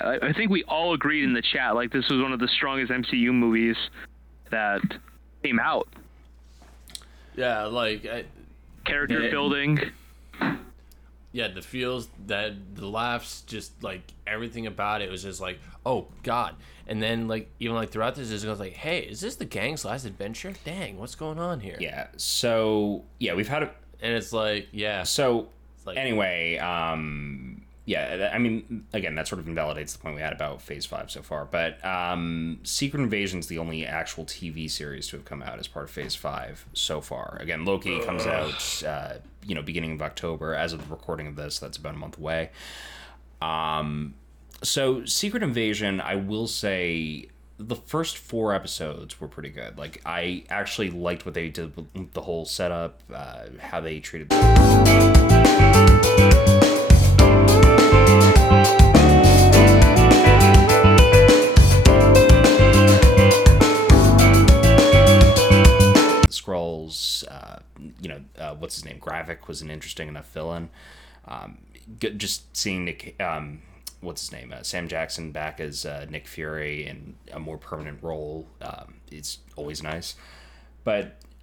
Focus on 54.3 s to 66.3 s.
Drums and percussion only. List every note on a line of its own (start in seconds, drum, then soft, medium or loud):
54.42 closed hi-hat soft
54.56 kick medium
54.56 open hi-hat medium
54.70 closed hi-hat soft
54.85 closed hi-hat medium
55.00 closed hi-hat soft
55.14 kick medium
55.14 closed hi-hat medium
55.29 closed hi-hat soft
55.45 snare loud
55.73 closed hi-hat medium
55.87 kick medium
55.87 closed hi-hat soft
56.03 closed hi-hat medium
56.17 closed hi-hat soft
56.31 kick medium
56.31 closed hi-hat medium
56.47 closed hi-hat soft
56.62 snare loud
56.76 closed hi-hat soft
56.90 kick medium
56.90 open hi-hat medium
57.04 closed hi-hat soft
57.19 kick loud
57.19 closed hi-hat medium
57.48 closed hi-hat medium
57.63 kick medium
57.63 closed hi-hat soft
57.78 snare loud
58.07 closed hi-hat medium
58.21 snare soft
58.21 closed hi-hat soft
58.36 kick medium
58.36 closed hi-hat medium
58.64 closed hi-hat medium
58.79 kick medium
58.79 closed hi-hat medium
58.95 snare loud
59.09 closed hi-hat soft
59.23 snare soft
59.23 open hi-hat medium
59.37 closed hi-hat soft
59.53 closed hi-hat medium
59.67 closed hi-hat soft
59.82 kick medium
59.82 closed hi-hat medium
59.96 closed hi-hat soft
60.11 snare loud
60.26 closed hi-hat soft
60.40 closed hi-hat medium
60.54 kick medium
60.54 snare soft
60.54 closed hi-hat soft
60.69 closed hi-hat medium
60.98 kick medium
60.98 closed hi-hat medium
61.13 closed hi-hat medium
61.28 snare loud
61.42 closed hi-hat soft
61.56 kick medium
61.56 open hi-hat medium
61.71 closed hi-hat soft
61.85 kick loud
61.85 closed hi-hat medium
62.00 closed hi-hat soft
62.15 closed hi-hat medium
62.29 kick medium
62.29 closed hi-hat soft
62.44 snare loud
62.73 closed hi-hat medium
62.87 snare soft
62.87 closed hi-hat soft
63.02 kick medium
63.02 closed hi-hat medium
63.17 closed hi-hat soft
63.31 closed hi-hat medium
63.46 kick medium
63.46 closed hi-hat soft
63.61 snare loud
63.75 closed hi-hat soft
63.89 kick loud
63.89 snare soft
63.89 open hi-hat medium
64.04 closed hi-hat soft
64.18 closed hi-hat medium
64.34 closed hi-hat soft
64.48 kick medium
64.48 closed hi-hat medium
64.63 closed hi-hat medium
64.78 snare loud
64.92 closed hi-hat soft
65.07 closed hi-hat medium
65.21 kick medium
65.21 snare soft
65.21 closed hi-hat soft
65.36 closed hi-hat medium
65.51 closed hi-hat soft
65.65 kick loud
65.65 closed hi-hat medium
65.80 closed hi-hat medium
65.95 snare loud
66.09 closed hi-hat soft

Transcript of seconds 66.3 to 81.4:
the Skrulls. Uh, you know, uh, what's his name? Gravik was an interesting enough villain. Um, just seeing Nick, um, what's his name? Uh, Sam Jackson back as uh, Nick Fury in a more permanent role. Um, always nice. But